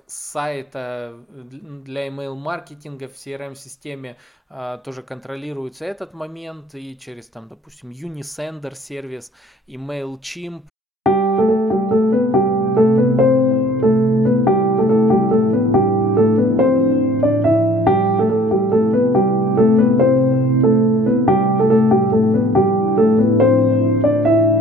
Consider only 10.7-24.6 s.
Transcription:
11.06 C3 G3 A3 C4 E4 G4
11.38 A3 A4
11.48 A3 A4
11.70 G3 G4
11.91 A3 A4
12.12 B3 B4
12.34 G3 G4
12.77 A3 A4
12.98 B3 B4
13.19 C4 C5
13.83 A3 A4
14.25 B3 B4
14.46 A2 F3 G3 D4 G4
14.78 A3 A4
14.89 A3 A4
15.10 G3 G4
15.31 A3 A4
15.53 B3 B4
15.74 G3 G4
16.17 A3 A4
16.38 B3 B4
16.59 C4 C5
17.23 D4 D5
17.44 E4 E5
17.87 C3 G3 A3 C4 G4
18.19 A3 A4
18.29 A3 A4
18.51 G3 G4
18.72 A3 A4
18.93 B3 B4
19.15 G3 G4
19.57 A3 A4
19.78 B3 B4
20.00 C4 C5
20.63 A3 A4
21.06 B3 B4
21.27 A2 F3 G3 D4 E4 G4
21.59 A3 A4
21.70 A3 A4
21.91 G3 G4
22.12 A3 A4
22.34 B3 B4
22.55 G3 G4
22.98 A3 A4
23.19 B3 B4
23.40 C4 C5
24.04 D4 D5
24.25 E4 E5

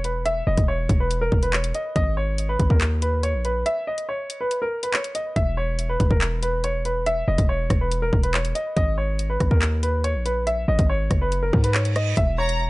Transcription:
Already playing: E1
0.04 B4, closed hi-hat
0.26 E5, closed hi-hat
0.47 E1 D#5
0.58 E1, kick, closed hi-hat
0.68 C#5
0.89 E1, kick, closed hi-hat
1.00 B4
1.11 closed hi-hat
1.21 A#4
1.32 E1, kick
1.43 B4, closed hi-hat
1.53 C#5, clap
1.64 closed hi-hat
1.75 D#5, closed hi-hat
1.96 G#1 D#5, kick, closed hi-hat
2.17 C#5
2.38 closed hi-hat
2.49 B4
2.59 G#1, kick, closed hi-hat
2.70 D#2 A#4, kick
2.81 clap, closed hi-hat
3.02 B4, closed hi-hat
3.23 C#5, closed hi-hat
3.34 A#1
3.45 B4, closed hi-hat
3.66 E5, closed hi-hat
3.87 D#5
3.98 closed hi-hat
4.09 C#5
4.30 closed hi-hat
4.41 B4
4.51 closed hi-hat
4.62 A#4
4.83 B4, closed hi-hat
4.94 C#5, clap
5.04 closed hi-hat
5.15 D#5, closed hi-hat
5.36 E1 E5, kick, closed hi-hat
5.57 C#5
5.79 closed hi-hat
5.89 B4
6.00 E1, kick, closed hi-hat
6.11 E1 A#4, kick
6.21 clap, closed hi-hat
6.43 B4, closed hi-hat
6.64 C#5, closed hi-hat
6.85 B4, closed hi-hat
7.06 E5, closed hi-hat
7.28 E1 D#5
7.38 E1, kick, closed hi-hat
7.49 C#5
7.70 E1, kick, cross-stick, closed hi-hat
7.81 B4
7.92 closed hi-hat
8.02 A#4
8.13 E1, kick
8.23 B4, closed hi-hat
8.34 C#5, clap
8.45 closed hi-hat
8.55 D#5, closed hi-hat
8.76 G#1 D#5, kick, closed hi-hat
8.98 C#5
9.19 closed hi-hat
9.30 B4
9.40 G#1, kick, cross-stick, closed hi-hat
9.51 D#2 A#4, kick
9.62 clap, closed hi-hat
9.83 B4, closed hi-hat
10.04 C#5, closed hi-hat
10.15 A#1
10.26 B4, closed hi-hat
10.47 E5, closed hi-hat
10.68 G#1 D#5
10.79 G#1, kick, closed hi-hat
10.89 C#5
11.11 F#1, kick, cross-stick, closed hi-hat
11.22 B4
11.32 closed hi-hat, reverse cymbal
11.43 A#4
11.53 G#2, kick
11.64 B4, closed hi-hat
11.75 C#5, clap
11.85 closed hi-hat
11.96 D#5, cross-stick, closed hi-hat
12.17 E1 E5, kick, closed hi-hat
12.38 C#5 A#5
12.49 closed hi-hat

